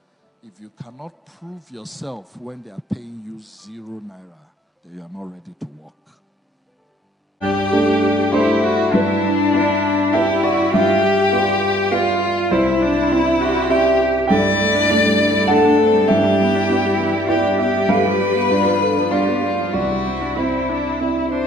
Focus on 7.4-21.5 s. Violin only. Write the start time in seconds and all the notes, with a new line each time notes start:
Already playing: G4
8.32 E4
8.91 D4
10.13 G4
10.43 F#4
10.73 G4
11.92 F4
12.51 E4
13.70 G4
14.30 D5
15.48 A4
16.07 G4
17.27 G4
17.60 G4
17.89 B4
19.11 F4
19.73 F#4
20.37 E4
21.30 C5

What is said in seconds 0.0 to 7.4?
if you cannot prove yourself when they are paying you zero naira, then you are not ready to work.